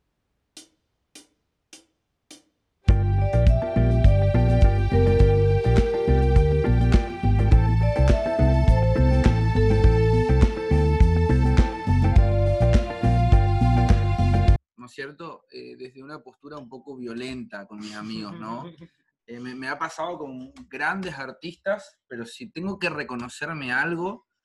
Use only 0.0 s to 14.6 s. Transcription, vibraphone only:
0, 0, Header, 1, 2, 480
1, 0, Start_track
1, 0, Tempo, 579151
1, 478, Time_signature, 4, 2, 24, 8
1, 12068, End_track
2, 0, Start_track
2, 0, Title_t, "Vibraphone"
2, 0, Program_c, 0, 11
2, 2665, Note_on_c, 0, 74, 81
2, 2766, Note_off_c, 0, 74, 0
2, 2894, Note_on_c, 0, 76, 81
2, 3332, Note_off_c, 0, 76, 0
2, 3361, Note_on_c, 0, 74, 71
2, 3805, Note_off_c, 0, 74, 0
2, 4088, Note_on_c, 0, 70, 94
2, 5488, Note_off_c, 0, 70, 0
2, 6489, Note_on_c, 0, 74, 81
2, 6729, Note_off_c, 0, 74, 0
2, 6729, Note_on_c, 0, 76, 97
2, 7206, Note_on_c, 0, 72, 64
2, 7216, Note_off_c, 0, 76, 0
2, 7647, Note_off_c, 0, 72, 0
2, 7927, Note_on_c, 0, 69, 104
2, 9328, Note_off_c, 0, 69, 0
2, 10091, Note_on_c, 0, 74, 83
2, 10557, Note_on_c, 0, 77, 83
2, 10577, Note_off_c, 0, 74, 0
2, 11042, Note_on_c, 0, 79, 78
2, 11051, Note_off_c, 0, 77, 0
2, 11757, Note_on_c, 0, 77, 93
2, 11781, Note_off_c, 0, 79, 0
2, 12068, Note_off_c, 0, 77, 0
2, 12068, End_track
0, 0, End_of_file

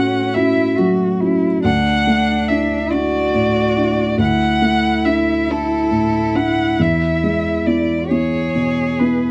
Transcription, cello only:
0, 0, Header, 1, 2, 480
1, 0, Start_track
1, 0, Tempo, 855920
1, 919, Time_signature, 6, 3, 24, 8
1, 3319, Tempo, 877193
1, 5169, End_track
2, 0, Start_track
2, 0, Title_t, "Cello"
2, 0, Program_c, 0, 42
2, 0, Note_on_c, 0, 61, 78
2, 199, Note_on_c, 0, 64, 76
2, 207, Note_off_c, 0, 61, 0
2, 438, Note_on_c, 0, 66, 61
2, 446, Note_off_c, 0, 64, 0
2, 675, Note_on_c, 0, 64, 66
2, 683, Note_off_c, 0, 66, 0
2, 917, Note_off_c, 0, 64, 0
2, 921, Note_on_c, 0, 62, 73
2, 1636, Note_on_c, 0, 66, 85
2, 1644, Note_off_c, 0, 62, 0
2, 2354, Note_on_c, 0, 64, 63
2, 2362, Note_off_c, 0, 66, 0
2, 4513, Note_on_c, 0, 68, 64
2, 4521, Note_off_c, 0, 64, 0
2, 5169, Note_off_c, 0, 68, 0
2, 5169, End_track
0, 0, End_of_file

